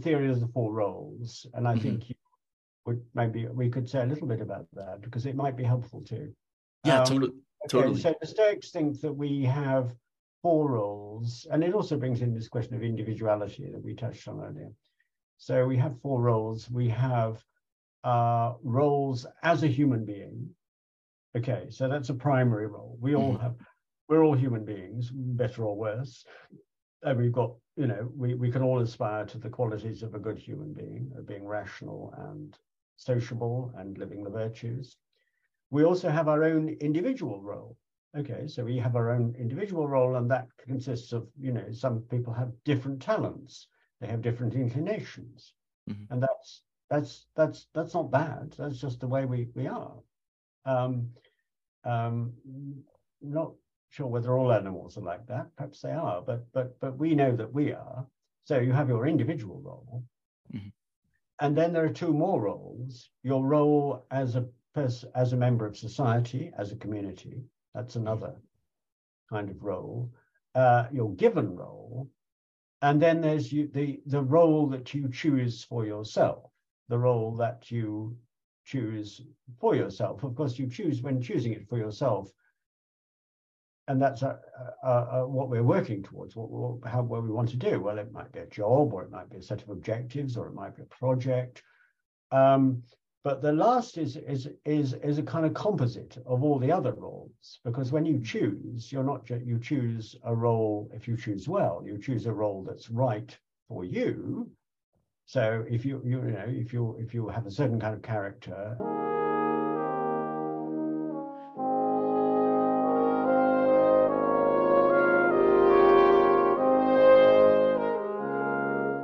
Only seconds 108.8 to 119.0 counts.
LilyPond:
<<
  \new Staff \with { instrumentName = "Flugelhorn" } { \time 3/4 \key aes \major \tempo 4 = 71 aes'4 g'4 r4 | ees''2 f''8 ees''8 | des''4 f''8 ees''8 des''8 des''8 | ees''4. r8 f''4 | }
  \new Staff \with { instrumentName = "French horn section" } { \time 3/4 \key aes \major r2. | aes'4. bes'8 c''4 | des''4. g'4. | c''4. bes'16 g'16 aes'16 bes'16 g'16 aes'16 | }
  \new Staff \with { instrumentName = "Trombone section" } { \time 3/4 \key aes \major bes4 c'8 bes8 ees'8 des'8 | r4 ees'8 des'8 c'8 ees'8 | des'8 f'2~ f'8 | ees'8 c'8 aes2 | }
  \new Staff \with { instrumentName = "Euphonium" } { \time 3/4 \key aes \major bes2~ bes8 r8 | c'8 c'2~ c'8 | bes4 bes2 | c'8 aes4 r8 bes4 | }
  \new Staff \with { instrumentName = "Tuba" } { \clef bass \time 3/4 \key aes \major ees,2~ ees,8 r8 | aes,,2.~ | aes,,2. | aes,,4. r8 des,4 | }
>>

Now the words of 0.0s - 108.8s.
theory of the four roles, and I mm-hmm. think you would maybe we could say a little bit about that because it might be helpful too. Yeah, um, totally. Okay, totally. So the Stoics think that we have four roles, and it also brings in this question of individuality that we touched on earlier. So we have four roles. We have uh, roles as a human being. Okay, so that's a primary role. We all mm-hmm. have we're all human beings, better or worse. And we've got, you know, we, we can all aspire to the qualities of a good human being, of being rational and sociable and living the virtues. We also have our own individual role. Okay, so we have our own individual role, and that consists of, you know, some people have different talents, they have different inclinations, mm-hmm. and that's that's that's that's not bad. That's just the way we we are. Um, um, not sure whether all animals are like that. Perhaps they are, but but but we know that we are. So you have your individual role, mm-hmm. and then there are two more roles: your role as a person, as a member of society, as a community. That's another kind of role. Uh, your given role, and then there's you, the the role that you choose for yourself, the role that you choose for yourself. Of course, you choose when choosing it for yourself, and that's what we're working towards. What, what, how, what we want to do. Well, it might be a job, or it might be a set of objectives, or it might be a project. Um, but the last is is is is a kind of composite of all the other roles because when you choose, you're not you choose a role. If you choose well, you choose a role that's right for you. So if you you, you know if you if you have a certain kind of character